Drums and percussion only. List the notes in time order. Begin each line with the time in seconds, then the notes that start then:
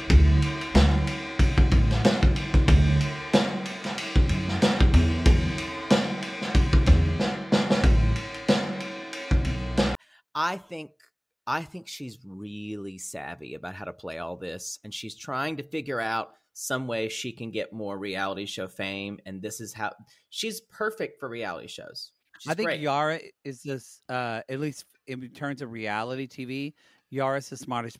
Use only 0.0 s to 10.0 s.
0.10 kick, ride
0.42 ride
0.61 ride
0.75 snare, hi-hat pedal, ride
1.07 ride
1.39 kick, ride
1.58 kick
1.71 kick, ride
1.91 snare, ride
2.04 snare, hi-hat pedal, ride
2.23 kick
2.36 ride
2.54 kick, ride
2.68 kick, ride
3.01 ride
3.33 snare, hi-hat pedal, ride
3.65 ride
3.84 snare, ride
3.98 ride
4.16 kick
4.29 ride
4.48 snare
4.62 snare, hi-hat pedal, ride
4.81 kick
4.94 ride
5.26 kick, ride
5.58 ride
5.90 snare, hi-hat pedal, ride
6.22 ride
6.41 snare
6.55 kick, ride
6.73 kick
6.86 kick, snare, ride
7.20 snare
7.52 snare
7.70 snare
7.83 kick, ride
8.16 ride
8.34 ride
8.48 snare, hi-hat pedal, ride
8.80 ride
9.13 ride
9.31 kick
9.45 ride
9.77 snare, hi-hat pedal, ride